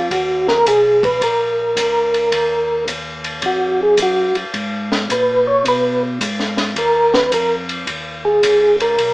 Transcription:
Already playing: tonewheel organ F4
0.10 tonewheel organ D#2 F#4, kick, ride
0.48 tonewheel organ A#4, snare
0.66 tonewheel organ B1 G#4, kick, hi-hat pedal, ride
1.03 tonewheel organ B4, kick, ride
1.21 tonewheel organ A#1 A#4, kick, ride
1.76 tonewheel organ C#2, kick, hi-hat pedal, ride
2.14 ride
2.32 tonewheel organ D#2, kick, ride
2.87 tonewheel organ D#2, kick, hi-hat pedal, ride
3.24 ride
3.42 tonewheel organ F2 F#4, kick, ride
3.83 tonewheel organ G#4
3.97 tonewheel organ F#2, kick, hi-hat pedal, ride
4.02 tonewheel organ F#4
4.35 tonewheel organ F#2, ride
4.54 tonewheel organ G#2, kick, ride
4.92 snare
5.09 tonewheel organ A#2 B4, kick, hi-hat pedal, ride
5.47 tonewheel organ C#5
5.65 tonewheel organ B2 B4, kick, ride
6.21 tonewheel organ G#2, kick, hi-hat pedal, ride
6.40 snare
6.57 snare, ride
6.76 tonewheel organ D#2 A#4, kick, ride
7.14 tonewheel organ B4, snare
7.32 tonewheel organ F2 A#4, kick, hi-hat pedal, ride
7.69 ride
7.87 tonewheel organ D#2, kick, ride
8.25 tonewheel organ G#4
8.42 tonewheel organ C#2, kick, hi-hat pedal, ride
8.80 tonewheel organ A#4, ride
8.98 tonewheel organ B1, kick, ride

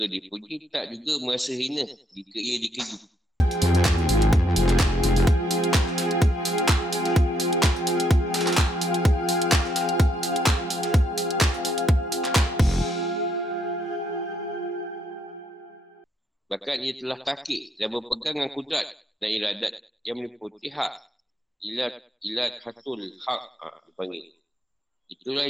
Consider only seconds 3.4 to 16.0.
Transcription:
Already playing: string section F3 C4 G#4 G5, ambient pad F4 G#4 G5
3.51 closed hi-hat
3.62 wobble bass F2, open hi-hat
3.75 closed hi-hat
3.85 kick, snare, clap, closed hi-hat
3.98 closed hi-hat
4.09 wobble bass G#1, closed hi-hat, open hi-hat
4.22 closed hi-hat
4.33 wobble bass F2, kick, closed hi-hat
4.56 wobble bass F1, closed hi-hat, open hi-hat
4.69 clap, closed hi-hat
4.80 kick, snare, clap, closed hi-hat
5.04 wobble bass F1, closed hi-hat, open hi-hat
5.16 open hi-hat
5.27 string section G5, kick, closed hi-hat
5.51 closed hi-hat, open hi-hat
5.64 closed hi-hat
5.74 kick, snare, clap, closed hi-hat
5.87 snare
5.98 snare, closed hi-hat, open hi-hat
6.11 closed hi-hat
6.22 kick, closed hi-hat
6.45 closed hi-hat, open hi-hat
6.58 closed hi-hat
6.69 kick, snare, clap, closed hi-hat
6.93 closed hi-hat, open hi-hat
7.01 ambient pad F5, closed hi-hat
7.05 snare
7.16 kick, closed hi-hat
7.40 closed hi-hat, open hi-hat
7.53 closed hi-hat
7.63 kick, snare, clap, closed hi-hat
7.76 closed hi-hat
7.87 closed hi-hat, open hi-hat
8.00 closed hi-hat
8.11 kick, closed hi-hat
8.34 snare, closed hi-hat, open hi-hat
8.41 snare, closed hi-hat
8.47 snare, clap, closed hi-hat
8.53 snare, closed hi-hat
8.57 kick, snare, clap, closed hi-hat
8.81 closed hi-hat, open hi-hat
8.94 closed hi-hat
9.05 kick, closed hi-hat
9.29 closed hi-hat, open hi-hat
9.42 closed hi-hat
9.52 kick, snare, clap, closed hi-hat
9.65 snare
9.76 snare, closed hi-hat, open hi-hat
9.89 closed hi-hat
10.00 kick, closed hi-hat
10.23 closed hi-hat, open hi-hat
10.36 closed hi-hat
10.46 kick, snare, clap, closed hi-hat
10.70 closed hi-hat, open hi-hat
10.83 snare, closed hi-hat
10.94 kick, closed hi-hat
11.18 closed hi-hat, open hi-hat
11.31 closed hi-hat
11.41 kick, snare, clap, closed hi-hat
11.54 closed hi-hat
11.65 closed hi-hat, open hi-hat
11.78 closed hi-hat
11.88 kick, closed hi-hat
12.12 closed hi-hat, open hi-hat
12.25 clap, closed hi-hat
12.35 kick, snare, clap, closed hi-hat
12.59 wobble bass F1, string section F3 C4 G#4 G5, ambient pad F4, kick, crash
12.67 ambient pad G#4
12.98 ambient pad G5

